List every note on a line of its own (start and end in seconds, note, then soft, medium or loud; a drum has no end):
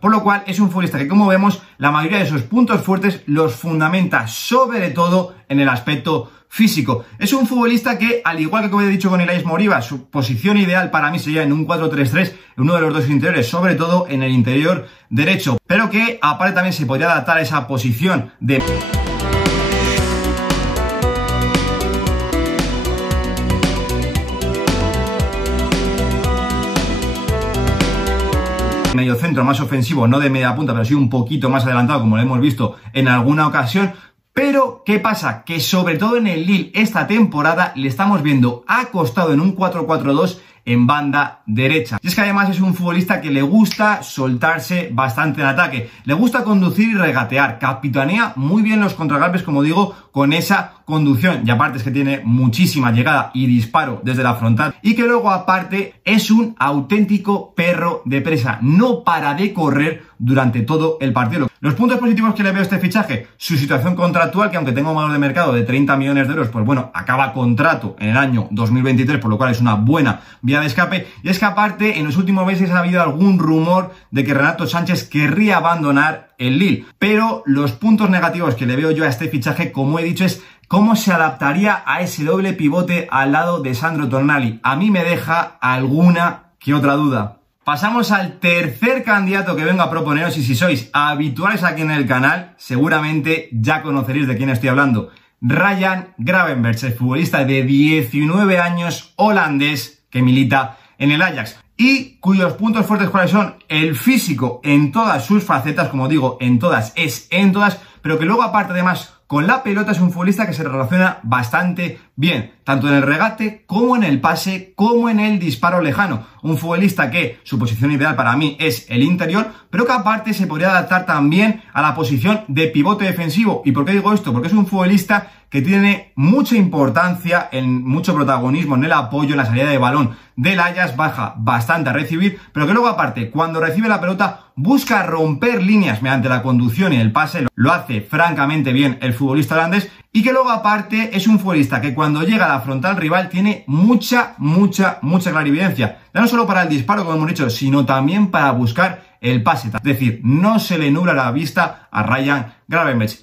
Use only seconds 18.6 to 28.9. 18.60 19.94 G3 medium
18.60 19.94 E4 medium
18.60 19.19 B4 loud
18.60 19.94 E5 medium
18.60 riser medium
18.67 18.77 B1 loud
18.67 18.75 B3 medium
18.67 18.77 B4 loud
18.67 closed hi-hat medium
18.81 18.88 E4 medium
18.81 closed hi-hat medium
18.94 19.03 B1 medium
18.94 19.01 G4 medium
18.94 19.00 B4 medium
18.94 kick loud
18.94 closed hi-hat medium
18.94 reverse cymbal medium
19.06 19.16 F#1 medium
19.06 19.13 E4 medium
19.06 19.18 B4 medium
19.06 snare soft
19.06 closed hi-hat soft
19.19 19.38 B1 medium
19.19 19.99 G3 loud
19.19 19.24 G4 medium
19.19 closed hi-hat medium
19.33 19.40 E4 loud
19.33 19.37 E5 loud
19.33 closed hi-hat medium
19.33 mid tom medium
19.46 19.65 F#1 loud
19.46 19.53 B3 medium
19.46 19.56 B4 medium
19.46 snare loud
19.46 closed hi-hat medium
19.59 19.67 E4 medium
19.59 closed hi-hat soft
19.72 19.91 B1 loud
19.72 19.80 G4 medium
19.72 19.82 B4 loud
19.72 closed hi-hat medium
19.85 19.89 E4 medium
19.85 19.96 B4 medium
19.85 closed hi-hat medium
19.98 20.17 B1 loud
19.98 20.78 F#3 loud
19.98 24.11 F#3 medium
19.98 24.11 B3 medium
19.98 20.09 B3 medium
19.98 20.05 B3 medium
19.98 24.11 D4 medium
19.98 20.72 F#4 loud
19.98 28.29 B4 medium
19.98 24.11 D5 medium
19.98 kick loud
19.98 closed hi-hat medium
19.98 crash loud
20.11 20.19 D4 medium
20.11 closed hi-hat soft
20.24 20.33 B1 loud
20.24 20.31 D4 loud
20.24 20.29 F#4 medium
20.24 closed hi-hat medium
20.37 20.47 B3 medium
20.37 20.49 B4 medium
20.37 closed hi-hat medium
20.50 20.69 F#1 loud
20.50 20.58 D5 loud
20.50 snare loud
20.50 closed hi-hat medium
20.63 20.73 B3 loud
20.63 20.75 B4 medium
20.63 mid tom medium
20.76 20.86 B1 loud
20.76 21.01 A3 loud
20.76 20.88 B3 medium
20.76 20.86 F#4 loud
20.76 21.00 A4 loud
20.76 closed hi-hat medium
20.89 20.97 D4 medium
20.89 closed hi-hat medium
21.02 21.12 B1 medium
21.02 21.82 B3 loud
21.02 21.07 F#4 medium
21.02 21.09 F#4 medium
21.02 21.77 B4 loud
21.02 kick loud
21.02 closed hi-hat medium
21.15 21.25 F#1 medium
21.15 21.22 B3 medium
21.15 21.27 B4 medium
21.15 closed hi-hat soft
21.28 21.47 B1 loud
21.28 21.36 D5 loud
21.28 closed hi-hat medium
21.41 21.45 B4 loud
21.41 21.53 B4 medium
21.41 closed hi-hat medium
21.54 21.73 F#1 loud
21.54 21.66 B3 medium
21.54 21.64 F#4 medium
21.54 snare loud
21.54 closed hi-hat medium
21.67 21.75 D4 medium
21.67 closed hi-hat soft
21.80 21.99 B1 loud
21.80 22.06 G3 loud
21.80 21.90 F#4 loud
21.80 21.85 F#4 medium
21.80 22.05 G4 loud
21.80 closed hi-hat medium
21.94 21.98 B3 medium
21.94 22.05 B4 medium
21.94 closed hi-hat medium
22.06 22.26 B1 loud
22.06 22.31 F#3 medium
22.06 22.13 B3 medium
22.06 22.31 F#4 loud
22.06 22.14 D5 loud
22.06 kick loud
22.06 closed hi-hat medium
22.20 22.31 B4 medium
22.20 closed hi-hat soft
22.32 22.42 B1 medium
22.32 22.70 E3 loud
22.32 22.44 B3 medium
22.32 22.39 D4 loud
22.32 22.81 E4 medium
22.32 closed hi-hat medium
22.46 22.56 B3 medium
22.46 22.53 D4 medium
22.46 closed hi-hat medium
22.59 22.78 F#1 loud
22.59 22.63 F#4 medium
22.59 snare loud
22.59 closed hi-hat medium
22.72 22.82 B3 loud
22.72 22.83 B4 medium
22.85 22.94 B1 loud
22.85 23.85 F#3 loud
22.85 22.95 F#4 loud
22.85 23.85 F#4 medium
22.85 22.93 D5 loud
22.85 closed hi-hat medium
22.98 23.09 B4 medium
22.98 closed hi-hat medium
23.11 23.20 B1 medium
23.11 23.23 B3 medium
23.11 23.17 F#4 medium
23.11 kick loud
23.11 closed hi-hat medium
23.24 23.33 F#1 medium
23.24 23.31 B3 medium
23.24 23.32 D4 medium
23.24 closed hi-hat soft
23.37 23.56 B1 loud
23.37 23.42 F#4 medium
23.37 closed hi-hat medium
23.50 23.54 B4 loud
23.50 23.62 B4 medium
23.50 closed hi-hat medium
23.50 mid tom medium
23.63 23.82 F#1 loud
23.63 23.73 F#4 medium
23.63 23.71 D5 loud
23.63 snare loud
23.63 closed hi-hat medium
23.76 23.88 B4 medium
23.76 closed hi-hat soft
23.89 24.08 B1 loud
23.89 24.01 B3 medium
23.89 23.99 F#4 loud
23.89 closed hi-hat medium
24.02 24.06 B3 medium
24.02 24.10 D4 medium
24.02 closed hi-hat medium
24.15 24.34 B1 loud
24.15 28.29 G3 medium
24.15 28.29 B3 medium
24.15 24.22 E4 medium
24.15 28.94 E4 medium
24.15 24.20 G4 medium
24.15 28.29 E5 medium
24.15 kick loud
24.15 closed hi-hat medium
24.28 24.40 B4 medium
24.28 closed hi-hat soft
24.41 24.51 B1 medium
24.41 24.69 G3 medium
24.41 24.66 G4 medium
24.41 24.48 G4 loud
24.41 24.49 E5 loud
24.41 closed hi-hat medium
24.55 24.64 E4 medium
24.55 24.66 B4 medium
24.55 closed hi-hat medium
24.67 24.86 F#1 loud
24.67 25.21 A3 loud
24.67 24.79 B3 medium
24.67 25.16 A4 medium
24.67 snare loud
24.67 closed hi-hat medium
24.81 24.88 E4 medium
24.81 24.91 E4 loud
24.81 mid tom medium
24.93 25.03 B1 loud
24.93 24.98 G4 medium
24.93 25.04 B4 loud
24.93 closed hi-hat medium
25.07 25.18 B4 medium
25.07 closed hi-hat medium
25.19 25.29 B1 medium
25.19 25.71 G3 loud
25.19 25.68 G4 medium
25.19 25.26 B4 medium
25.19 25.27 E5 loud
25.19 kick loud
25.19 closed hi-hat medium
25.33 25.42 F#1 loud
25.33 25.39 E4 medium
25.33 25.44 B4 medium
25.33 closed hi-hat soft
25.46 25.65 B1 medium
25.46 25.57 B3 medium
25.46 closed hi-hat medium
25.59 25.67 E4 medium
25.59 25.63 E5 loud
25.59 closed hi-hat medium
25.71 25.91 F#1 medium
25.71 26.26 G3 loud
25.71 26.20 G4 medium
25.71 25.77 G4 medium
25.71 25.82 B4 medium
25.71 snare loud
25.71 closed hi-hat medium
25.85 25.97 B4 medium
25.85 closed hi-hat soft
25.98 26.17 B1 loud
25.98 26.08 B4 loud
25.98 26.06 E5 loud
25.98 closed hi-hat medium
26.11 26.15 E4 medium
26.11 26.23 B4 medium
26.11 closed hi-hat medium
26.24 26.43 B1 loud
26.24 26.36 B3 medium
26.24 27.02 B3 loud
26.24 26.31 E4 medium
26.24 26.98 B4 loud
26.24 kick loud
26.24 closed hi-hat medium
26.37 26.45 E4 medium
26.37 closed hi-hat soft
26.50 26.60 B1 loud
26.50 26.55 G4 medium
26.50 26.57 G4 loud
26.50 closed hi-hat medium
26.63 26.73 E4 medium
26.63 26.75 B4 medium
26.63 closed hi-hat medium
26.76 26.95 F#1 loud
26.76 26.84 E5 loud
26.76 snare loud
26.76 closed hi-hat medium
26.89 26.99 E4 loud
26.89 27.01 B4 medium
27.02 27.12 B1 loud
27.02 27.14 B3 medium
27.02 27.12 B4 loud
27.02 closed hi-hat medium
27.15 27.23 E4 medium
27.15 closed hi-hat medium
27.28 27.38 B1 loud
27.28 27.56 A3 loud
27.28 27.33 G4 medium
27.28 27.53 A4 medium
27.28 27.35 B4 medium
27.28 kick loud
27.28 closed hi-hat medium
27.41 27.51 F#1 medium
27.41 27.48 E4 medium
27.41 27.53 B4 medium
27.41 closed hi-hat soft
27.54 27.73 B1 loud
27.54 28.32 G3 loud
27.54 28.29 G4 loud
27.54 27.62 E5 loud
27.54 closed hi-hat medium
27.67 27.79 B4 medium
27.67 27.72 E5 loud
27.67 closed hi-hat medium
27.67 mid tom medium
27.80 27.99 F#1 loud
27.80 27.92 B3 medium
27.80 27.91 B4 medium
27.80 snare loud
27.80 closed hi-hat medium
27.93 28.01 E4 medium
27.93 closed hi-hat soft
28.06 28.26 B1 loud
28.06 28.11 G4 medium
28.06 28.17 B4 loud
28.06 closed hi-hat medium
28.20 28.24 E4 medium
28.20 28.31 B4 medium
28.20 closed hi-hat medium
28.32 28.52 B1 loud
28.32 28.86 F#3 loud
28.32 28.94 A3 medium
28.32 28.94 D4 medium
28.32 28.39 D4 medium
28.32 28.81 F#4 loud
28.32 28.94 F#4 medium
28.32 28.40 A4 loud
28.32 28.94 D5 medium
28.32 kick loud
28.32 closed hi-hat medium
28.46 28.57 F#4 medium
28.46 closed hi-hat soft
28.59 28.68 B1 medium
28.59 28.70 A3 medium
28.59 28.65 F#4 loud
28.59 closed hi-hat medium
28.72 28.79 D4 medium
28.72 28.82 D4 medium
28.72 closed hi-hat soft
28.84 28.94 F#1 loud
28.84 28.94 G3 loud
28.84 28.89 E4 medium
28.84 28.94 G4 loud
28.84 snare loud
28.84 closed hi-hat medium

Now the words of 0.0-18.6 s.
Por lo cual es un futbolista que, como vemos, la mayoría de sus puntos fuertes los fundamenta sobre todo en el aspecto físico. Es un futbolista que, al igual que como he dicho con Elias Moriba, su posición ideal para mí sería en un 4-3-3, en uno de los dos interiores, sobre todo en el interior derecho, pero que aparte también se podría adaptar a esa posición de